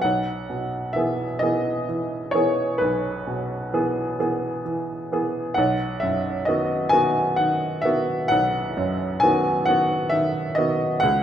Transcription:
0.02 B1 F#5
0.50 B2
0.93 E3 B3 E5
0.97 G#4
1.39 E3 B3 G#4 D#5
1.89 E3
2.31 E3 B3 G#4 C#5
2.78 B1 B4
3.27 B2
3.73 E3 B3 G#4
4.19 E3 B3 G#4
4.65 E3
5.12 E3 B3 G#4
5.54 B1 F#5
6.00 F#2 E5
6.45 D#3 B3 F#4 D#5
6.89 D#3 B3 F#4 G#5
7.36 D#3 F#5
7.82 D#3 B3 F#4 E5
8.28 B1 F#5
8.77 F#2
9.20 D#3 B3 F#4 G#5
9.66 D#3 B3 F#4 F#5
10.09 D#3 E5
10.55 D#3 B3 F#4 D#5
11.00 C#2 F#5

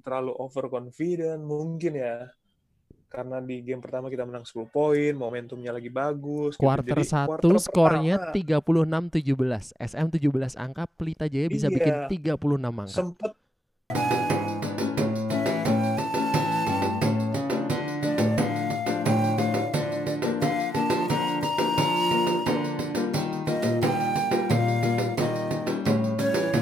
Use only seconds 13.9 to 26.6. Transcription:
Already playing: G#2 B2
13.95 E3 B3 D4 G#5, pandeiro
14.10 E3 B3 D4, pandeiro
14.30 G#2, pandeiro
14.48 pandeiro
14.62 E3 B3 D4, pandeiro
14.78 E3 A3 C#4, pandeiro
14.97 A2, pandeiro
15.15 pandeiro
15.30 E3 A3 C#4 E5, pandeiro
15.46 E3, pandeiro
15.65 A2 E3 A3 C#4 G5, pandeiro
15.83 pandeiro
15.98 A5, pandeiro
16.14 E3 A3 C#4, pandeiro
16.34 A2 E3, pandeiro
16.52 pandeiro
16.66 G2 E3 A3 C#4, pandeiro
16.82 pandeiro
17.01 A2 E3 A3 C#4, pandeiro
17.20 pandeiro
17.34 C#3, pandeiro
17.50 F3 A3 D4, pandeiro
17.70 D3, pandeiro
17.88 pandeiro
18.02 F3 A3 D4 D5, pandeiro
18.18 A2, pandeiro
18.38 A2 D3 F3 A3 D4 F5, pandeiro
18.56 pandeiro
18.70 pandeiro
18.86 F3 A3 D4, pandeiro
19.05 A2 D3 G5, pandeiro
19.24 pandeiro
19.38 F3 A3 D4 F5, pandeiro
19.54 pandeiro
19.73 A2 D3 F3 A3 D4 D5, pandeiro
19.92 pandeiro
20.06 D5, pandeiro
20.22 F3 A#3 D4, pandeiro
20.41 D3 F5, pandeiro
20.60 pandeiro
20.74 F3 A#3 D4 A5, pandeiro
20.90 F3, pandeiro
21.09 D3 F3 A#3 D4 A#5, pandeiro
21.28 pandeiro
21.42 A#5, pandeiro
21.58 F3 A#3 D4, pandeiro
21.78 D3 F3, pandeiro
21.96 pandeiro
22.11 F3 A#3 D4, pandeiro
22.27 pandeiro
22.46 D3 F3 A#3 D4, pandeiro
22.64 pandeiro
22.79 pandeiro
22.95 G3 A#3 F4, pandeiro
23.13 D#3, pandeiro
23.33 pandeiro
23.47 G3 A#3 F4 D#5, pandeiro
23.62 A#2, pandeiro
23.82 A#2 D#3 G3 A#3 F4 G5, pandeiro
24.00 pandeiro
24.16 pandeiro
24.31 G3 A#3 F4, pandeiro
24.50 A#2 D#3 F5, pandeiro
24.68 pandeiro
24.83 G3 A#3 F4, pandeiro
24.98 pandeiro
25.17 A#2 D#3 G3 A#3 F4 D#5, pandeiro
25.36 pandeiro
25.51 pandeiro
25.66 G3 C#4 E4, pandeiro
25.85 A2, pandeiro
26.04 pandeiro
26.18 G3 C#4 E4 C#5, pandeiro
26.34 E3, pandeiro
26.53 A#2 E3 G3 C#4 E4, pandeiro

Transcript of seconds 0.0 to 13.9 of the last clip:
terlalu overconfident, mungkin ya karena di game pertama kita menang 10 poin, momentumnya lagi bagus. Quarter gitu. satu quarter skornya tiga puluh enam tujuh belas, SM tujuh belas angka, Pelita Jaya bisa iya, bikin enam angka. Sempet